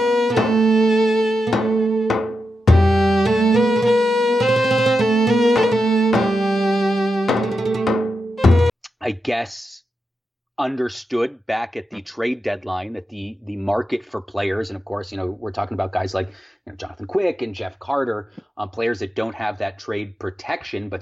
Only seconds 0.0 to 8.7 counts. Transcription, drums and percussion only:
0.37 darbuka tek medium
0.37 frame drum medium
1.53 darbuka tek medium
1.53 frame drum medium
2.10 darbuka tek medium
2.10 frame drum medium
2.67 frame drum medium
2.67 darbuka dum medium
4.98 darbuka ka soft
5.56 darbuka tek medium
5.56 frame drum medium
6.13 darbuka tek medium
6.13 frame drum medium
7.28 darbuka tek medium
7.28 frame drum medium
7.87 darbuka tek medium
7.87 frame drum medium
8.44 frame drum medium
8.44 darbuka dum medium

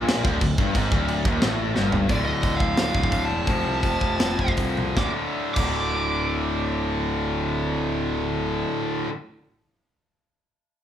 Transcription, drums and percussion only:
0.08 snare loud
0.08 crash medium
0.25 kick loud
0.41 kick loud
0.41 crash medium
0.58 kick loud
0.75 kick loud
0.75 crash medium
0.92 kick loud
1.08 crash medium
1.25 kick loud
1.42 snare loud
1.42 crash medium
1.76 snare medium
1.92 floor tom medium
2.09 kick loud
2.09 open hi-hat medium
2.43 kick medium
2.43 open hi-hat soft
2.60 kick medium
2.77 snare loud
2.77 open hi-hat medium
2.95 kick medium
3.03 kick medium
3.12 kick medium
3.12 open hi-hat medium
3.47 kick loud
3.47 open hi-hat medium
3.83 kick medium
3.83 open hi-hat medium
4.01 kick medium
4.20 snare loud
4.20 open hi-hat medium
4.39 kick medium
4.48 kick medium
4.57 kick medium
4.57 open hi-hat medium
4.77 high tom medium
4.97 kick loud
4.97 snare medium
5.56 kick loud
5.56 crash medium

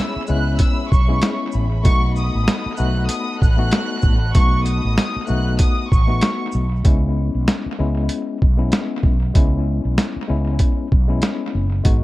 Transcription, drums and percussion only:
0.27 shaker medium
0.59 kick loud
0.59 closed hi-hat medium
0.92 kick loud
0.92 shaker medium
1.22 snare loud
1.22 closed hi-hat medium
1.52 shaker soft
1.85 kick loud
1.85 closed hi-hat medium
2.16 shaker medium
2.48 snare loud
2.48 closed hi-hat medium
2.77 shaker medium
3.09 closed hi-hat medium
3.42 kick loud
3.42 shaker medium
3.71 snare loud
3.71 closed hi-hat medium
4.02 kick medium
4.02 shaker soft
4.35 kick loud
4.35 closed hi-hat medium
4.66 closed hi-hat medium
4.66 shaker medium
4.98 snare loud
4.98 closed hi-hat medium
5.27 shaker medium
5.59 kick loud
5.59 closed hi-hat medium
5.92 kick loud
5.92 shaker medium
6.21 snare loud
6.21 closed hi-hat medium
6.52 shaker soft
6.85 kick loud
6.85 closed hi-hat medium
7.48 snare loud
7.48 closed hi-hat medium
8.09 closed hi-hat medium
8.42 kick medium
8.72 snare loud
8.72 closed hi-hat medium
9.03 kick medium
9.35 kick loud
9.35 closed hi-hat medium
9.98 snare loud
9.98 closed hi-hat medium
10.59 kick loud
10.59 closed hi-hat medium
10.92 kick loud
11.22 snare loud
11.22 closed hi-hat medium
11.85 kick loud
11.85 closed hi-hat medium

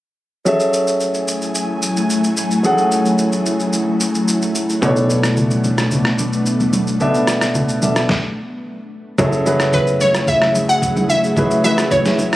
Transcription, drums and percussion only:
0.46 shaker medium
0.60 shaker medium
0.73 shaker medium
0.87 shaker medium
1.00 shaker medium
1.14 shaker medium
1.28 shaker medium
1.41 shaker soft
1.55 shaker medium
1.82 shaker medium
1.96 shaker medium
2.10 shaker medium
2.24 shaker medium
2.37 shaker medium
2.51 shaker soft
2.64 shaker medium
2.78 shaker medium
2.91 shaker medium
3.05 shaker medium
3.18 shaker medium
3.32 shaker medium
3.46 shaker medium
3.60 shaker soft
3.73 shaker medium
4.00 shaker medium
4.15 shaker medium
4.28 shaker medium
4.42 shaker medium
4.55 shaker medium
4.69 shaker medium
4.82 low conga medium
4.82 shaker medium
4.96 shaker medium
5.10 shaker medium
5.23 cross-stick medium
5.23 shaker medium
5.37 low conga medium
5.37 shaker medium
5.51 high conga soft
5.51 shaker medium
5.64 high conga medium
5.64 shaker medium
5.78 cross-stick medium
5.78 shaker medium
5.91 low conga medium
5.91 shaker medium
6.05 cross-stick medium
6.18 high conga medium
6.18 shaker medium
6.33 shaker medium
6.46 shaker medium
6.60 high conga medium
6.60 shaker soft
6.73 high conga medium
6.73 shaker medium
6.87 shaker medium
7.00 low conga medium
7.00 shaker medium
7.14 shaker medium
7.27 cross-stick medium
7.27 shaker medium
7.41 cross-stick medium
7.41 shaker medium
7.54 low conga medium
7.54 shaker medium
7.69 shaker medium
7.82 high conga medium
7.82 shaker medium
7.96 cross-stick medium
7.96 shaker medium
8.09 kick loud
8.09 snare medium
9.18 kick loud
9.18 low conga medium
9.18 shaker medium
9.32 shaker medium
9.46 shaker medium
9.60 cross-stick medium
9.60 shaker medium
9.73 kick medium
9.73 low conga medium
9.73 shaker medium
9.87 shaker medium
10.00 high conga medium
10.00 shaker medium
10.14 cross-stick medium
10.14 shaker medium
10.27 kick loud
10.27 low conga medium
10.27 shaker medium
10.42 cross-stick medium
10.55 high conga medium
10.55 shaker medium
10.69 shaker medium
10.82 kick medium
10.82 shaker medium
10.96 high conga medium
10.96 shaker medium
11.09 high conga medium
11.09 shaker medium
11.24 shaker medium
11.36 kick loud
11.36 low conga medium
11.36 shaker medium
11.51 shaker medium
11.64 shaker medium
11.78 cross-stick loud
11.78 shaker medium
11.91 kick medium
11.91 low conga medium
11.91 shaker medium
12.05 snare medium
12.05 shaker medium
12.18 high conga medium
12.18 shaker medium
12.33 shaker medium

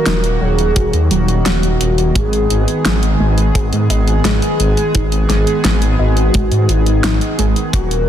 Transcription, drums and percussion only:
0.06 snare loud
0.06 closed hi-hat medium
0.24 closed hi-hat soft
0.59 closed hi-hat soft
0.76 kick loud
0.76 closed hi-hat medium
0.93 closed hi-hat soft
1.11 closed hi-hat medium
1.28 closed hi-hat soft
1.46 snare loud
1.46 closed hi-hat medium
1.63 closed hi-hat soft
1.81 closed hi-hat medium
1.98 closed hi-hat soft
2.15 kick loud
2.15 closed hi-hat medium
2.33 closed hi-hat soft
2.50 closed hi-hat medium
2.68 closed hi-hat soft
2.85 snare loud
2.85 closed hi-hat medium
3.03 closed hi-hat soft
3.38 closed hi-hat soft
3.55 kick loud
3.55 closed hi-hat medium
3.73 closed hi-hat soft
3.90 closed hi-hat medium
4.08 closed hi-hat soft
4.25 snare loud
4.25 closed hi-hat medium
4.42 closed hi-hat soft
4.60 closed hi-hat medium
4.77 closed hi-hat soft
4.95 kick loud
4.95 closed hi-hat medium
5.12 closed hi-hat soft
5.30 snare soft
5.30 closed hi-hat medium
5.47 closed hi-hat soft
5.65 snare loud
5.65 closed hi-hat medium
5.82 closed hi-hat soft
6.17 closed hi-hat soft
6.34 kick loud
6.34 closed hi-hat medium
6.52 closed hi-hat soft
6.69 closed hi-hat medium
6.86 closed hi-hat soft
7.04 snare loud
7.04 closed hi-hat medium
7.21 closed hi-hat soft
7.39 closed hi-hat medium
7.56 closed hi-hat soft
7.73 kick loud
7.73 closed hi-hat medium
7.91 closed hi-hat soft

